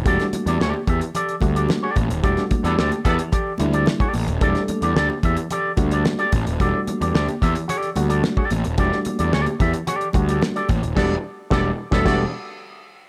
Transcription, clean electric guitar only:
\new Staff \with { instrumentName = "Clean electric guitar" } { \time 4/4 \key e \minor \tempo 4 = 110 <g' a' d''>16 r8 <g' a' d''>16 <g' a' d''>16 r16 <g' a' e''>16 r16 <g' a' d''>16 r8 <g' a' d''>16 r16 <g' a' d''>16 r8 | <g' a' d''>16 r8 <g' a' d''>16 <g' a' d''>16 r16 <g' a' e''>16 r16 <g' a' d''>16 r8 <g' a' d''>16 r16 <g' a' d''>16 r8 | <g' a' d''>16 r8 <g' a' d''>16 <g' a' d''>16 r16 <g' a' e''>16 r16 <g' a' d''>16 r8 <g' a' d''>16 r16 <g' a' d''>16 r8 | <g' a' d''>16 r8 <g' a' d''>16 <g' a' d''>16 r16 <g' a' e''>16 r16 <g' a' d''>16 r8 <g' a' d''>16 r16 <g' a' d''>16 r8 |
<g' a' d''>16 r8 <g' a' d''>16 <g' a' d''>16 r16 <g' a' e''>16 r16 <g' a' d''>16 r8 <g' a' d''>16 r16 <g' a' d''>16 r8 | <g' a' d''>8 r8 <g' a' d''>8 r16 <g' a' e''>16 <g' a' d''>8 r4. | }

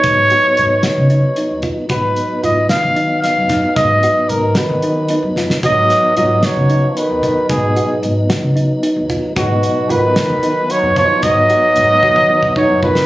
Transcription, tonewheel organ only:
\new Staff \with { instrumentName = "Tonewheel organ" } { \time 7/8 \key b \lydian \tempo 4 = 112 <fis b dis'>2.~ <fis b dis'>8 | <fis b dis'>2.~ <fis b dis'>8~ | <fis b dis'>2.~ <fis b dis'>8 | <fis b dis'>2.~ <fis b dis'>8~ |
<fis b dis'>2.~ <fis b dis'>8 | <fis b dis'>2.~ <fis b dis'>8~ | <fis b dis'>2.~ <fis b dis'>8 | }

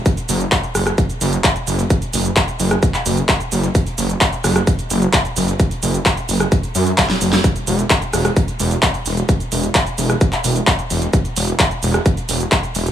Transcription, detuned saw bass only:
\new Staff \with { instrumentName = "Detuned saw bass" } { \clef bass \time 4/4 \key fis \dorian \tempo 4 = 130 r8 fis,,8 r8 fis,,8 r8 fis,,8 r8 fis,,8 | r8 fis,,8 r8 fis,,8 r8 fis,,8 r8 fis,,8 | r8 fis,,8 r8 fis,,8 r8 fis,,8 r8 fis,,8 | r8 fis,,8 r8 fis,,8 r8 fis,8 r8 fis,,8 |
r8 e,,8 r8 e,,8 r8 e,,8 r8 e,,8 | r8 e,,8 r8 e,,8 r8 e,,8 r8 e,,8 | r8 e,,8 r8 e,,8 r8 e,,8 r8 e,,8 | }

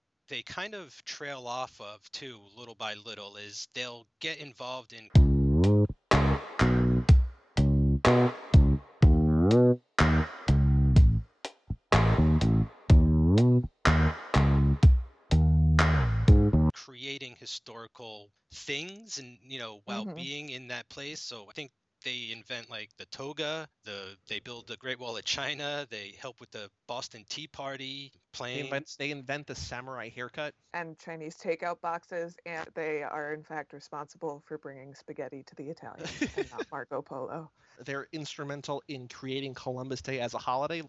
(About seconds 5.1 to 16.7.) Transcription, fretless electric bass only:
\new Staff \with { instrumentName = "Fretless electric bass" } { \clef bass \time 4/4 \key a \lydian \tempo 4 = 62 cis,8 gis,16 r16 cis,16 r16 b,,16 r8. cis,16 r16 b,16 r16 cis,16 r16 | dis,8 b,16 r16 dis,16 r16 cis,8 a,,16 r8. a,,16 dis,16 a,,16 r16 | dis,8 b,16 r16 dis,16 r16 cis,16 r8. dis,8. a,,16 gis,16 dis,16 | }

